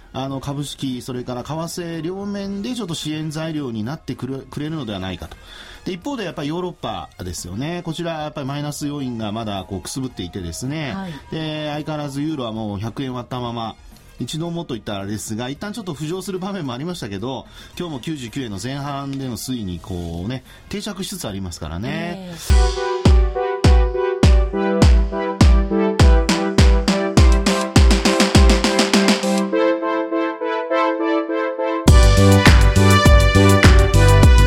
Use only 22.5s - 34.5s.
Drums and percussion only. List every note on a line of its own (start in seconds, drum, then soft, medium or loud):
23.05 kick loud
23.05 snare medium
23.64 kick loud
23.64 snare medium
24.23 kick loud
24.23 snare medium
24.82 kick loud
24.82 snare medium
25.41 kick loud
25.41 snare medium
25.99 kick loud
25.99 snare medium
26.29 snare medium
26.58 kick loud
26.58 snare medium
26.88 snare medium
27.17 kick loud
27.17 snare loud
27.17 closed hi-hat medium
27.32 closed hi-hat medium
27.46 snare medium
27.46 open hi-hat medium
27.61 closed hi-hat soft
27.76 kick loud
27.76 snare loud
27.76 closed hi-hat medium
27.91 snare loud
27.91 closed hi-hat medium
28.05 snare loud
28.05 open hi-hat medium
28.20 snare loud
28.20 closed hi-hat medium
28.35 kick loud
28.35 snare loud
28.35 closed hi-hat medium
28.49 snare loud
28.49 closed hi-hat soft
28.64 snare loud
28.64 open hi-hat medium
28.79 snare loud
28.79 closed hi-hat medium
28.94 snare loud
28.94 closed hi-hat medium
29.08 snare loud
29.08 closed hi-hat soft
29.23 open hi-hat medium
29.38 closed hi-hat medium
31.88 kick loud
31.88 closed hi-hat medium
31.88 crash loud
31.88 shaker medium
32.03 closed hi-hat medium
32.03 shaker medium
32.17 open hi-hat medium
32.17 shaker soft
32.32 closed hi-hat soft
32.32 shaker medium
32.46 kick loud
32.46 snare medium
32.46 clap loud
32.46 closed hi-hat medium
32.46 shaker medium
32.61 closed hi-hat medium
32.61 shaker medium
32.76 open hi-hat medium
32.76 shaker medium
32.90 closed hi-hat medium
32.90 shaker medium
33.06 kick loud
33.06 closed hi-hat medium
33.06 shaker medium
33.20 closed hi-hat medium
33.20 shaker medium
33.35 open hi-hat medium
33.35 shaker soft
33.49 closed hi-hat medium
33.49 shaker medium
33.64 kick loud
33.64 snare medium
33.64 clap loud
33.64 closed hi-hat medium
33.64 shaker medium
33.79 closed hi-hat soft
33.79 shaker medium
33.94 open hi-hat medium
33.94 shaker medium
34.08 closed hi-hat medium
34.08 shaker medium
34.23 kick loud
34.23 closed hi-hat medium
34.23 shaker medium
34.38 closed hi-hat medium
34.38 shaker medium